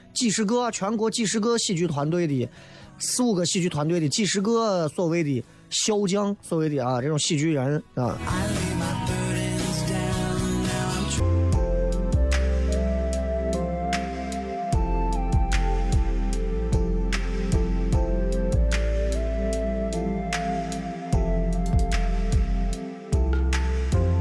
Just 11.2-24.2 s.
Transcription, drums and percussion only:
11.52 kick loud
11.52 closed hi-hat medium
11.92 closed hi-hat soft
12.12 kick loud
12.12 closed hi-hat soft
12.32 clap loud
12.32 closed hi-hat medium
12.72 closed hi-hat medium
13.13 closed hi-hat medium
13.53 closed hi-hat medium
13.93 clap loud
13.93 closed hi-hat medium
14.32 closed hi-hat medium
14.72 kick loud
14.72 closed hi-hat medium
15.13 closed hi-hat soft
15.32 kick loud
15.32 closed hi-hat soft
15.52 clap loud
15.52 closed hi-hat medium
15.92 kick loud
15.92 closed hi-hat medium
16.33 closed hi-hat medium
16.72 kick loud
16.72 closed hi-hat medium
17.13 clap loud
17.13 closed hi-hat medium
17.52 kick loud
17.52 closed hi-hat medium
17.92 kick loud
17.92 closed hi-hat medium
18.32 closed hi-hat soft
18.52 kick loud
18.52 closed hi-hat medium
18.72 clap loud
18.72 closed hi-hat medium
19.12 closed hi-hat medium
19.53 closed hi-hat medium
19.93 closed hi-hat medium
20.33 clap loud
20.33 closed hi-hat medium
20.72 closed hi-hat medium
21.13 kick loud
21.13 closed hi-hat medium
21.53 closed hi-hat soft
21.66 closed hi-hat soft
21.73 kick loud
21.79 closed hi-hat medium
21.92 clap loud
21.92 closed hi-hat medium
22.32 kick loud
22.32 closed hi-hat medium
22.73 closed hi-hat medium
23.12 kick medium
23.12 closed hi-hat medium
23.33 cross-stick medium
23.53 clap loud
23.53 closed hi-hat medium
23.92 kick loud
23.92 closed hi-hat medium

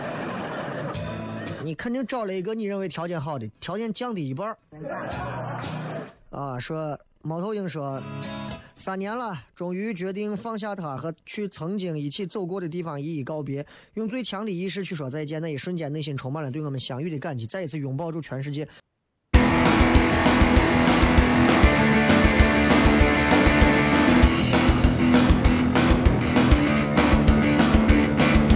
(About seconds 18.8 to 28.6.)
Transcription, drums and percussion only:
19.34 kick loud
19.34 open hi-hat soft
19.65 snare loud
19.65 open hi-hat medium
19.80 kick medium
19.95 kick medium
19.95 open hi-hat medium
20.26 snare loud
20.26 open hi-hat medium
20.41 kick medium
20.56 kick medium
20.56 open hi-hat medium
20.87 snare loud
20.87 open hi-hat medium
21.02 kick medium
21.18 kick loud
21.18 open hi-hat medium
21.49 snare loud
21.49 open hi-hat medium
21.63 kick loud
21.79 open hi-hat soft
22.09 snare loud
22.09 open hi-hat medium
22.24 kick medium
22.40 kick loud
22.40 open hi-hat medium
22.70 snare loud
22.70 open hi-hat medium
22.85 kick medium
23.00 kick medium
23.00 open hi-hat medium
23.31 snare loud
23.31 open hi-hat medium
23.46 kick medium
23.61 kick medium
23.61 snare medium
23.92 snare medium
24.08 snare medium
24.23 kick loud
24.23 crash loud
24.53 snare loud
24.53 open hi-hat medium
24.69 kick medium
24.84 kick medium
24.84 open hi-hat medium
25.14 snare loud
25.14 open hi-hat medium
25.30 kick medium
25.45 kick medium
25.45 open hi-hat medium
25.75 snare loud
25.75 open hi-hat medium
25.90 kick medium
26.05 kick medium
26.05 open hi-hat medium
26.36 snare loud
26.36 open hi-hat medium
26.51 kick loud
26.66 open hi-hat soft
26.97 snare loud
26.97 open hi-hat medium
27.13 kick medium
27.28 kick medium
27.28 open hi-hat medium
27.59 snare loud
27.59 open hi-hat medium
27.74 kick medium
27.89 kick medium
27.89 open hi-hat medium
28.19 snare loud
28.19 open hi-hat medium
28.35 kick medium
28.50 kick medium
28.50 open hi-hat medium

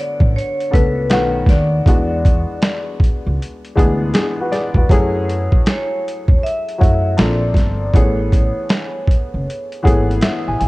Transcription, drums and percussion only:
0.20 kick medium
0.38 closed hi-hat medium
0.60 closed hi-hat soft
0.73 kick medium
0.73 closed hi-hat medium
1.10 snare loud
1.10 closed hi-hat medium
1.46 kick medium
1.46 snare soft
1.46 closed hi-hat medium
1.86 kick loud
1.86 closed hi-hat medium
2.25 kick medium
2.25 closed hi-hat medium
2.62 snare loud
2.62 closed hi-hat medium
3.00 kick medium
3.00 closed hi-hat medium
3.42 closed hi-hat medium
3.65 closed hi-hat soft
3.77 kick medium
3.77 closed hi-hat medium
4.14 snare medium
4.14 closed hi-hat medium
4.53 snare soft
4.53 closed hi-hat medium
4.75 kick medium
4.90 kick medium
4.90 closed hi-hat medium
5.30 closed hi-hat medium
5.52 kick medium
5.66 snare loud
5.66 closed hi-hat medium
6.08 closed hi-hat medium
6.28 kick medium
6.46 closed hi-hat medium
6.69 closed hi-hat soft
6.81 kick medium
6.81 closed hi-hat medium
7.18 snare loud
7.18 closed hi-hat medium
7.54 kick medium
7.54 snare soft
7.54 closed hi-hat medium
7.94 kick loud
7.94 closed hi-hat medium
8.32 kick medium
8.32 closed hi-hat medium
8.70 snare loud
8.70 closed hi-hat medium
9.08 kick medium
9.08 closed hi-hat medium
9.50 closed hi-hat medium
9.72 closed hi-hat soft
9.85 kick medium
9.85 closed hi-hat medium
10.11 closed hi-hat soft
10.22 snare medium
10.22 closed hi-hat medium
10.61 closed hi-hat medium

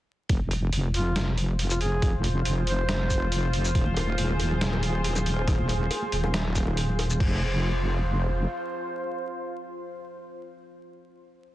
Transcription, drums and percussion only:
0.29 kick loud
0.29 closed hi-hat medium
0.51 closed hi-hat medium
0.73 closed hi-hat medium
0.94 closed hi-hat medium
1.16 snare loud
1.16 closed hi-hat medium
1.38 closed hi-hat medium
1.59 closed hi-hat medium
1.70 shaker medium
1.81 closed hi-hat medium
2.02 kick loud
2.02 closed hi-hat medium
2.24 closed hi-hat medium
2.45 closed hi-hat medium
2.67 closed hi-hat medium
2.89 snare loud
2.89 closed hi-hat medium
3.10 kick medium
3.10 closed hi-hat medium
3.10 shaker medium
3.32 closed hi-hat medium
3.53 closed hi-hat medium
3.65 shaker medium
3.75 kick loud
3.75 closed hi-hat medium
3.86 high conga loud
3.97 closed hi-hat medium
3.97 high bongo medium
4.08 high conga medium
4.18 closed hi-hat medium
4.30 high conga medium
4.39 closed hi-hat medium
4.39 high bongo soft
4.52 low conga medium
4.61 snare loud
4.61 closed hi-hat medium
4.73 high bongo medium
4.73 low conga medium
4.83 closed hi-hat medium
5.04 closed hi-hat medium
5.15 high bongo medium
5.15 low conga medium
5.15 shaker medium
5.26 closed hi-hat medium
5.47 kick loud
5.47 closed hi-hat medium
5.47 high bongo medium
5.59 high conga medium
5.69 closed hi-hat medium
5.91 closed hi-hat medium
5.91 high bongo medium
6.02 high conga medium
6.12 closed hi-hat medium
6.24 high bongo medium
6.24 low conga medium
6.34 snare loud
6.34 closed hi-hat medium
6.45 low conga medium
6.55 kick medium
6.55 closed hi-hat medium
6.55 shaker medium
6.67 high bongo medium
6.77 closed hi-hat medium
6.89 low conga medium
6.99 closed hi-hat medium
6.99 high bongo medium
7.10 shaker medium
7.20 kick loud
7.20 crash medium

